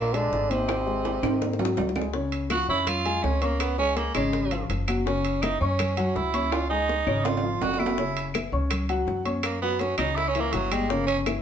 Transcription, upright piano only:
0.13 G#3 G#4
0.50 D#4 D#5
0.87 G#3 G#4
1.23 D#3 D#4
1.59 F#3 F#4
1.96 G#3 G#4
2.14 C#3 C#4 C#5
2.50 F3 F4 F5
2.69 C#4 C#5 C#6
3.05 G#3 G#4 G#5
3.41 C#4 C#5 C#6
3.78 G#3 G#4 G#5
4.15 C#3 C#4 C#5
4.52 F3 F4 F5
4.88 F#3 F#4 F#5
5.06 C#3 C#4 C#5
5.42 E3 E4 E5
5.61 C#4 C#5 C#6
5.97 F#3 F#4 F#5
6.34 C#4 C#5 C#6
6.70 G#3 G#4 G#5
7.07 C#3 C#4 C#5
7.43 F3 F4 F5
7.79 F#3 F#4 F#5
7.98 C#3 C#4 C#5
8.35 E3 E4 E5
8.52 C#4 C#5 C#6
8.89 F#3 F#4 F#5
9.25 C#4 C#5 C#6
9.62 F#3 F#4 F#5
9.99 C#3 C#4 C#5
10.35 E3 E4 E5
10.71 G3 G4 G5
10.90 C#3 C#4 C#5
11.26 E3 E4 E5

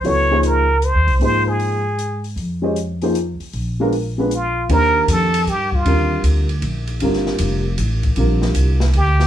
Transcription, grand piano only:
0.04 F#3 B3 E4 A4 C#5
0.30 F3 A#3 D#4 G#4 C5
1.20 F3 A#3 D#4 G#4 C5
2.62 G#3 C#4 G4 C5 D#5
3.02 F3 A#3 D#4 G#4 C5
3.80 G#3 B3 D4 F4 A#4
4.18 G#3 B3 D4 F4 B4
4.69 D#3 A#3 D4 G4 C5
5.86 D3 G3 C4 F4 A#4
7.02 D3 G3 C4 F4 A#4
8.17 D3 G3 C4 F4 A#4

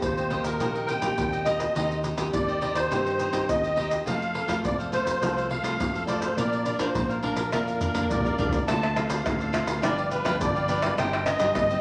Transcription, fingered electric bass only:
0.03 D#2
0.44 D#2
0.60 A#1
1.02 A#1
1.18 D#2
1.76 D#2
2.18 D#2
2.34 D#2
2.75 D#2
2.91 G2
3.33 G2
3.49 D#2
4.07 F2
4.48 F2
4.64 F2
5.06 F2
5.21 C2
5.63 C2
5.79 F2
6.37 A#1
6.79 A#1
6.95 A#1
7.36 A#1
7.53 F2
7.94 F2
8.10 A1
8.25 A#1
8.38 C2
8.52 D2
8.68 D2
9.09 D2
9.25 D2
9.67 D2
9.83 G1
10.25 D2
10.41 G1
10.98 G1
11.39 G1
11.55 G1

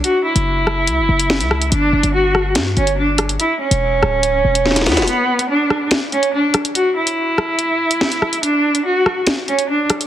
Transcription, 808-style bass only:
0.35 F#1
0.88 C#2
0.98 F#1
1.09 F#1
1.40 C#2
1.72 G1
1.93 F#1
2.03 G1
2.56 G2
2.77 G1
3.71 E1
4.03 D1
4.45 E1
4.87 E2
4.97 E1

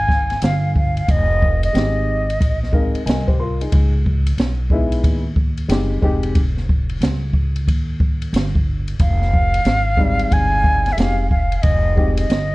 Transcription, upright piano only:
1.73 G#3 C4 D#4 G4
2.72 G#3 C4 D#4 A#4 F5
3.06 A#4 D#5 G#5
3.27 G4 C5
3.40 F4 A#4 C6
3.61 D#4 G#4
4.71 G#3 B3 D#4 E4
5.69 G#3 C4 D#4 G4
6.02 G#3 C4 D#4 G4
9.97 G3 G#3 C4 D#4
10.97 G#3 C4 D#4 G4
11.96 G#3 C4 D#4 G4

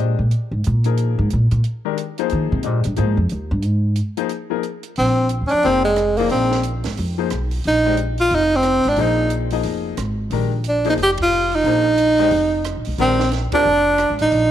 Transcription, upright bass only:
0.00 A#2
0.19 A#2
0.51 G#2
0.67 A#2
1.19 G#2
1.33 A#2
1.52 A#2
2.32 D#3
2.52 C3
2.66 A#2
2.85 G2
2.98 G#2
3.17 F2
3.32 D#2
3.51 G2
3.65 G#2
4.98 A#1
5.41 D#2
5.52 F2
5.65 F1
6.32 A#1
6.86 G#1
6.98 F2
7.32 B1
7.65 A#1
8.31 F1
8.85 G#1
8.97 A#1
9.64 F1
9.97 G#1
10.30 A#1
10.97 F1
11.64 A#1
12.31 F1
12.77 A#1
12.87 B1
12.98 A#1
13.52 muted upright bass stroke
13.65 F1
14.10 G#1
14.20 A1
14.32 A#1

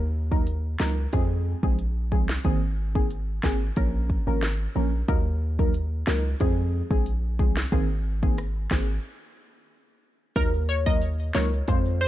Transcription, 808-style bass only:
Already playing: D#2
0.80 C#2
1.13 F2
1.63 A#1
2.12 C2
2.45 G#1
3.44 G#1
3.77 A#1
4.27 G#1
4.76 A#1
5.08 D#2
6.07 C#2
6.41 F2
6.91 A#1
7.39 C2
7.72 G#1
8.71 G#1
10.36 D#2
11.35 C#2
11.68 F2

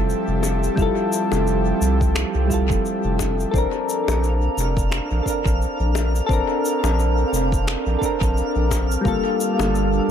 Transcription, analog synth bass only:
Already playing: F1
0.28 F1
0.78 F1
1.32 F1
1.82 C2
2.35 C2
2.70 F1
3.05 F1
3.54 A#1
4.08 A#1
4.58 F1
5.11 A#1
5.45 A#1
5.80 A#1
6.29 A#1
6.84 A#1
7.33 F1
7.87 A#1
8.21 A#1
8.56 A#1
9.05 G1
9.59 G1

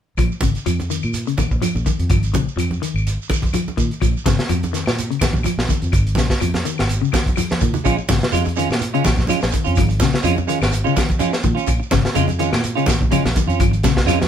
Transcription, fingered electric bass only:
0.17 A#1
0.42 G#1
0.56 muted fingered electric bass stroke
0.66 F2
1.04 A#2
1.38 A#1
1.51 A#1
1.75 A#1
1.99 F2
2.10 G#1
2.34 A#1
2.56 F2
2.94 G#1
3.77 A#2
4.02 A#1
4.26 G#1
4.38 muted fingered electric bass stroke
4.49 F2
4.87 A#2
5.21 A#1
5.34 A#1
5.58 A#1
5.82 F2
5.93 G#1
6.17 A#1
6.42 F2
6.79 G#1
7.61 A#2
7.85 A#1
8.09 G#1
8.22 muted fingered electric bass stroke
8.33 F2
8.70 A#2
9.06 A#1
9.18 A#1
9.43 A#1
9.67 F2
9.77 G#1
10.01 A#1
10.24 F2
10.61 G#1
11.45 A#2
11.68 A#1
11.92 G#1
12.06 muted fingered electric bass stroke
12.16 F2
12.53 A#2
12.88 A#1
13.01 A#1
13.25 A#1
13.47 F2
13.59 G#1
13.84 A#1
14.05 F2

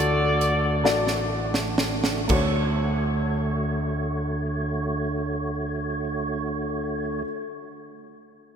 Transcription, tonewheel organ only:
Already playing: D3 A3 D4 F#4
2.29 D3 A3 F#4 C#5

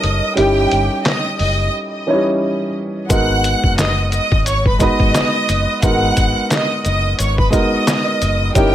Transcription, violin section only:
Already playing: D#5 D#6
0.38 G4 G5
1.04 D#5 D#6
1.39 D#5 D#6
3.11 F#5 F#6
3.80 D#5 D#6
4.11 D#5 D#6
4.47 C#5 C#6
4.67 B4 B5
4.82 D#5 D#6
5.83 F#5 F#6
6.53 D#5 D#6
6.84 D#5 D#6
7.20 C#5 C#6
7.39 B4 B5
7.52 D#5 D#6
8.56 G4 G5

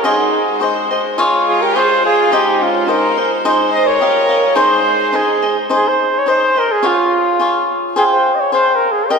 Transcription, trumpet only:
0.04 G#4
1.48 G#4
1.61 A#4
1.76 C5
2.05 G#4
2.33 G4
2.63 F4
2.89 A#4
3.73 D#5
3.87 C#5
4.56 C5
5.16 G#4
5.75 G#4
5.88 C5
6.19 C#5
6.29 C5
6.59 A#4
6.72 G#4
6.87 F4
7.98 G#4
8.12 C5
8.35 D#5
8.40 C#5
8.54 C5
8.76 A#4
8.92 G#4
9.10 D#5

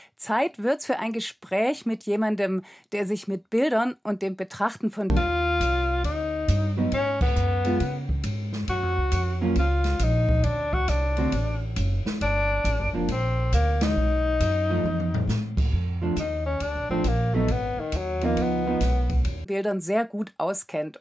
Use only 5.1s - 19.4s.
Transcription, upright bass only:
5.16 D#2
5.60 C2
6.04 D2
6.48 G2
6.92 G#2
7.36 F#2
7.80 C#3
8.24 G#2
8.68 F#2
8.83 F2
8.97 C#2
9.12 F2
9.56 C#2
9.99 A#1
10.44 D2
10.88 C2
11.32 A1
11.76 F#1
12.05 muted upright bass stroke
12.21 G1
12.64 A1
12.79 G1
12.93 F1
13.08 A#1
13.53 D2
13.96 B1
14.40 F#2
14.84 F2
15.27 A2
15.73 F2
16.16 D#2
16.60 D2
16.75 A#1
16.89 A1
17.04 A#1
17.48 G#1
17.77 muted upright bass stroke
17.93 D#2
18.37 C#2
18.81 B1
19.25 D#2

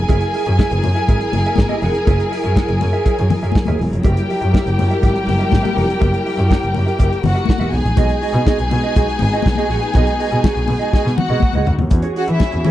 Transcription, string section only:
Already playing: F#3 E4 G#4 A#4
4.04 G3 E4 A#4
7.73 G#3 B3 D#4
11.90 E3 C#4 F#4 G#4

